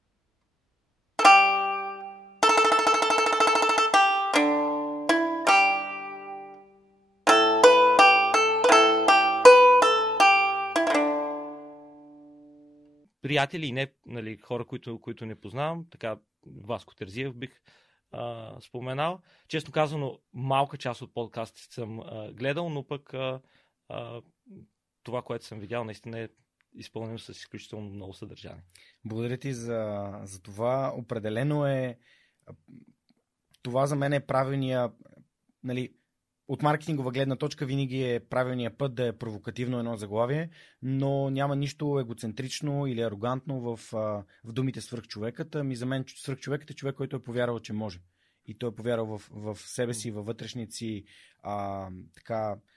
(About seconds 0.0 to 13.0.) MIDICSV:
0, 0, Header, 1, 2, 480
1, 0, Start_track
1, 0, Tempo, 828729
1, 728, Time_signature, 4, 2, 24, 8
1, 728, Tempo, 771208
1, 2648, Tempo, 749064
1, 3608, Tempo, 714286
1, 5528, Tempo, 738916
1, 6488, Tempo, 771208
1, 8275, End_track
2, 0, Start_track
2, 0, Title_t, "Pipa"
2, 0, Program_c, 0, 105
2, 0, Note_on_c, 0, 62, 72
2, 235, Note_off_c, 0, 62, 0
2, 690, Note_on_c, 0, 69, 53
2, 721, Note_off_c, 0, 69, 0
2, 721, Note_on_c, 0, 55, 42
2, 723, Note_on_c, 0, 67, 70
2, 1188, Note_off_c, 0, 67, 0
2, 1457, Note_on_c, 0, 69, 73
2, 1489, Note_off_c, 0, 69, 0
2, 1497, Note_on_c, 0, 69, 54
2, 1540, Note_off_c, 0, 69, 0
2, 1548, Note_on_c, 0, 69, 59
2, 1584, Note_off_c, 0, 69, 0
2, 1592, Note_on_c, 0, 69, 50
2, 1629, Note_off_c, 0, 69, 0
2, 1637, Note_on_c, 0, 69, 52
2, 1673, Note_off_c, 0, 69, 0
2, 1681, Note_on_c, 0, 69, 46
2, 1722, Note_off_c, 0, 69, 0
2, 1730, Note_on_c, 0, 69, 52
2, 1768, Note_off_c, 0, 69, 0
2, 1776, Note_on_c, 0, 69, 45
2, 1818, Note_off_c, 0, 69, 0
2, 1826, Note_on_c, 0, 69, 52
2, 1869, Note_off_c, 0, 69, 0
2, 1876, Note_on_c, 0, 69, 45
2, 1918, Note_off_c, 0, 69, 0
2, 1925, Note_on_c, 0, 69, 51
2, 1968, Note_off_c, 0, 69, 0
2, 1976, Note_on_c, 0, 69, 48
2, 2008, Note_off_c, 0, 69, 0
2, 2015, Note_on_c, 0, 69, 49
2, 2056, Note_off_c, 0, 69, 0
2, 2063, Note_on_c, 0, 69, 49
2, 2099, Note_off_c, 0, 69, 0
2, 2107, Note_on_c, 0, 69, 55
2, 2149, Note_off_c, 0, 69, 0
2, 2157, Note_on_c, 0, 69, 52
2, 2170, Note_off_c, 0, 55, 0
2, 2193, Note_off_c, 0, 69, 0
2, 2201, Note_on_c, 0, 69, 58
2, 2236, Note_off_c, 0, 69, 0
2, 2244, Note_on_c, 0, 69, 53
2, 2289, Note_off_c, 0, 69, 0
2, 2297, Note_on_c, 0, 69, 56
2, 2339, Note_off_c, 0, 69, 0
2, 2396, Note_on_c, 0, 67, 67
2, 2624, Note_off_c, 0, 67, 0
2, 2644, Note_on_c, 0, 50, 46
2, 2657, Note_on_c, 0, 62, 68
2, 3112, Note_off_c, 0, 62, 0
2, 3129, Note_on_c, 0, 64, 68
2, 3354, Note_off_c, 0, 64, 0
2, 3369, Note_on_c, 0, 55, 52
2, 3380, Note_on_c, 0, 67, 63
2, 4072, Note_off_c, 0, 67, 0
2, 4093, Note_off_c, 0, 50, 0
2, 4566, Note_off_c, 0, 55, 0
2, 4569, Note_on_c, 0, 45, 52
2, 4582, Note_on_c, 0, 69, 80
2, 4800, Note_off_c, 0, 69, 0
2, 4814, Note_on_c, 0, 71, 81
2, 5033, Note_off_c, 0, 71, 0
2, 5051, Note_on_c, 0, 67, 76
2, 5270, Note_off_c, 0, 67, 0
2, 5288, Note_on_c, 0, 69, 65
2, 5471, Note_off_c, 0, 69, 0
2, 5490, Note_on_c, 0, 71, 54
2, 5513, Note_off_c, 0, 45, 0
2, 5521, Note_on_c, 0, 45, 50
2, 5531, Note_off_c, 0, 71, 0
2, 5542, Note_on_c, 0, 69, 72
2, 5757, Note_off_c, 0, 69, 0
2, 5778, Note_on_c, 0, 67, 66
2, 5995, Note_off_c, 0, 67, 0
2, 6018, Note_on_c, 0, 71, 74
2, 6236, Note_off_c, 0, 71, 0
2, 6258, Note_on_c, 0, 69, 64
2, 6477, Note_off_c, 0, 69, 0
2, 6503, Note_on_c, 0, 67, 69
2, 6823, Note_off_c, 0, 67, 0
2, 6850, Note_on_c, 0, 64, 52
2, 6912, Note_off_c, 0, 64, 0
2, 6919, Note_on_c, 0, 64, 36
2, 6940, Note_on_c, 0, 50, 36
2, 6955, Note_off_c, 0, 45, 0
2, 6960, Note_off_c, 0, 64, 0
2, 6967, Note_on_c, 0, 62, 48
2, 8150, Note_off_c, 0, 62, 0
2, 8275, Note_off_c, 0, 50, 0
2, 8275, End_track
0, 0, End_of_file